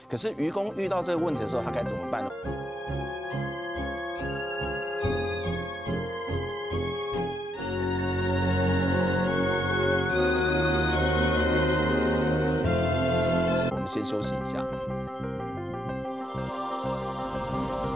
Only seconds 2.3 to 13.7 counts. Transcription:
Already playing: bassoon F3, french horn section A#4, clarinet C#5, violin section F5, flute F6
2.44 double bass section C#2, tuba C#2, cello section C#3, bassoon F3, viola section C#4 F4, violin section G#4 C#5 G#5, french horn section G#4, clarinet C#5, flute G#6
2.87 tuba C#2, double bass section C#2, cello section C#3, viola section C#4 F4, french horn section F#4, violin section G#4 C#5
3.32 double bass section C#2, tuba C#2, cello section C#3, viola section C#4 F4, french horn section F4, violin section G#4 C#5 C6
3.75 double bass section C#2, tuba C#2, cello section C#3, viola section C#4 F4, violin section G#4 C#5 C#6
4.18 double bass section C#2, tuba C#2, cello section C#3, viola section C#4 F4, violin section G#4 C#5 F6, french horn section G#4
4.61 double bass section C#2, tuba C#2, cello section C#3, viola section C#4 F4, violin section G#4 C#5
5.02 tuba F1, double bass section F1, cello section F2, timpani F2, viola section C#4 G#4, violin section G#4 C#5 D#6
5.44 tuba F1, double bass section F1, cello section F2, viola section C#4 G#4, violin section G#4 C#5 C#6
5.86 tuba F1, double bass section F1, cello section F2, viola section C#4 G#4, violin section G#4 C#5 C6, french horn section A#4
6.27 double bass section F1, tuba F1, cello section F2, viola section C#4 G#4, violin section G#4 C#5
6.31 french horn section G#4
6.70 tuba F1, double bass section F1, cello section F2, viola section C#4 G#4, violin section G#4 C#5 C#6
7.13 double bass section F1, tuba F1, cello section F2, viola section C#4 G#4, violin section G#4 C#5 G#5
7.56 tuba F#1, double bass section F#1, cello section F#2, bassoon F#3, violin section A#3 C#5 A#5, viola section C#4 F#4, french horn section F#4, clarinet C#5, flute F#6
7.80 violin section C#4
7.98 violin section F#4
8.21 violin section A#4
8.42 violin section F#4, french horn section A#4
8.66 violin section C#4
8.85 violin section A#3, french horn section C5
9.07 violin section C#4
9.27 violin section F#4 C#6, french horn section A#4
9.51 violin section A#4
9.70 violin section F#4, french horn section G#4
9.94 violin section C#4
10.11 cello section D#2, double bass section D#2, tuba D#2, viola section C4, french horn section F#4, violin section D#6
10.15 violin section C4 D#5
10.36 violin section D#4
10.53 french horn section F4, violin section F#4
10.77 violin section D#4
10.94 french horn section F#4, clarinet C5, violin section C#6
11.00 violin section C4
11.19 violin section D#4
11.37 violin section C6
11.42 violin section F#4
11.62 violin section D#4
11.80 violin section C4, french horn section G#4
12.03 violin section D#4
12.23 violin section F#4, french horn section A#4
12.46 violin section D#4
12.63 double bass section F1, tuba F1, cello section F2, timpani F2, bassoon A3, violin section A3 C5 F5, viola section F4, french horn section A4, flute F6
12.87 violin section C4
13.09 violin section F4
13.31 violin section A4
13.49 violin section F4 A5, french horn section C5

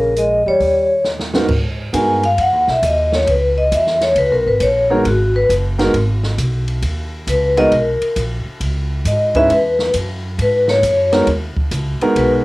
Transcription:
Already playing: upright bass A#1, trombone C#3, vibraphone A#4
0.16 trombone G#3, vibraphone D#5, closed hi-hat
0.46 upright bass E2, trombone G3, vibraphone C#5
0.60 upright bass D#2, kick, open hi-hat
1.04 snare
1.19 snare
1.34 grand piano G#2 B3 D#4 F#4 A#4, snare
1.49 upright bass G#2, kick, crash
1.93 upright bass G2, grand piano G#3 B3 D#4 F#4 A#4, vibraphone G#5, kick, hi-hat pedal, ride
2.23 vibraphone F5, ride
2.38 upright bass F#2, vibraphone F#5, kick, ride
2.52 upright bass D#2
2.67 upright bass B1, vibraphone E5, snare
2.82 upright bass D#2, vibraphone D#5, kick, hi-hat pedal, ride
3.12 vibraphone C#5, snare
3.27 upright bass C#2, vibraphone B4, kick, ride
3.58 vibraphone D#5
3.71 upright bass E2, vibraphone E5, kick, hi-hat pedal, ride
3.87 snare
4.01 vibraphone C#5, snare, ride
4.15 upright bass C#2, vibraphone B4, kick, ride
4.31 upright bass B1, vibraphone A#4
4.46 upright bass G#1, vibraphone B4
4.60 upright bass A#1, vibraphone C#5, kick, hi-hat pedal, ride
4.90 grand piano G#3 B3 D#4 F#4 A#4, vibraphone G#4
5.05 upright bass G#1, vibraphone F#4, kick, ride
5.36 vibraphone B4
5.49 upright bass F#1, kick, hi-hat pedal, ride
5.78 grand piano G#3 B3 D#4 F#4 A#4, snare, ride
5.94 upright bass G#1, kick, ride
6.23 snare
6.38 upright bass B1, kick, hi-hat pedal, ride
6.68 ride
6.82 upright bass D#2, kick, ride
7.27 upright bass C#2, vibraphone B4, kick, hi-hat pedal, ride
7.57 grand piano G#3 B3 D#4 F#4 A#4, vibraphone D#5, ride
7.71 upright bass B1, vibraphone A#4, kick, ride
8.01 muted upright bass stroke, ride
8.16 upright bass A#1, kick, hi-hat pedal, ride
8.45 muted upright bass stroke
8.60 upright bass C#2, kick, ride
9.05 upright bass G#2, vibraphone D#5, kick, hi-hat pedal, ride
9.35 grand piano G#3 C#4 D#4 E4 B4, vibraphone E5, kick, ride
9.49 upright bass E2, vibraphone B4, kick, ride
9.79 snare
9.94 upright bass F#2, kick, hi-hat pedal, ride
10.38 upright bass G#2, vibraphone B4, kick, ride
10.68 vibraphone C#5, snare
10.83 upright bass F#2, kick, hi-hat pedal, ride
11.12 grand piano G#3 B3 D#4 F#4 A#4, snare, ride
11.27 upright bass D#2, kick, ride
11.56 muted upright bass stroke, kick
11.71 upright bass C#2, hi-hat pedal, ride
12.00 grand piano G#3 B3 D#4 F#4 A#4, muted upright bass stroke, ride
12.16 upright bass B1, vibraphone B4, kick, ride

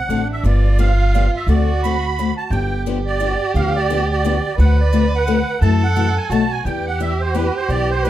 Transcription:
Already playing: accordion F#5
0.09 upright bass A1, steel-string acoustic guitar D3 A3 C4 F#4 A4, violin D4
0.32 accordion E5
0.43 upright bass G1, steel-string acoustic guitar D3 F3 B3 D4 G4, violin F4, accordion D5
0.78 steel-string acoustic guitar D3 F3 B3 D4 G4, accordion F5
1.14 steel-string acoustic guitar D3 F3 B3 D4 G4
1.36 accordion E5
1.47 upright bass D2, steel-string acoustic guitar D3 A3 C4 F#4 A4, violin F#4, accordion D5
1.83 steel-string acoustic guitar D3 A3 C4 F#4 A4, accordion B5
2.19 steel-string acoustic guitar D3 A3 C4 F#4 A4
2.37 accordion A5
2.50 upright bass G1, steel-string acoustic guitar D3 F3 B3 D4 G4, violin G4, accordion G5
2.86 steel-string acoustic guitar D3 F3 B3 D4 G4
3.06 accordion D5
3.20 steel-string acoustic guitar D3 F3 B3 D4 G4
3.54 upright bass D2, steel-string acoustic guitar D3 F3 B3 D4 G4, accordion F5
3.76 accordion D5
3.90 steel-string acoustic guitar D3 F3 B3 D4 G4
4.11 accordion D5
4.24 steel-string acoustic guitar D3 F3 B3 D4 G4
4.58 upright bass D2, steel-string acoustic guitar D3 A3 C4 F#4 A4, violin B4, accordion F#5
4.80 accordion D5
4.93 steel-string acoustic guitar D3 A3 C4 F#4 A4
5.15 accordion F#5
5.27 steel-string acoustic guitar D3 A3 C4 F#4 A4
5.61 upright bass F#2, steel-string acoustic guitar C3 E3 A3 E4 F#4, violin A4, accordion A5
5.82 accordion F#5
5.96 steel-string acoustic guitar C3 E3 A3 E4 F#4
6.17 accordion G#5
6.29 upright bass B1, steel-string acoustic guitar B2 F#3 A3 D#4 F#4, violin F#4, accordion A5
6.51 accordion G#5
6.64 upright bass E2, steel-string acoustic guitar E3 B3 D4 G4, violin G4, accordion G5
6.86 accordion F#5
7.00 steel-string acoustic guitar E3 B3 D4 G4, accordion E5
7.20 accordion C5
7.34 steel-string acoustic guitar E3 B3 D4 G4, accordion B4
7.57 accordion C5
7.69 upright bass B1, steel-string acoustic guitar E3 B3 D4 G4, accordion D5
7.90 accordion C5
8.03 steel-string acoustic guitar E3 B3 D4 G4, accordion B4

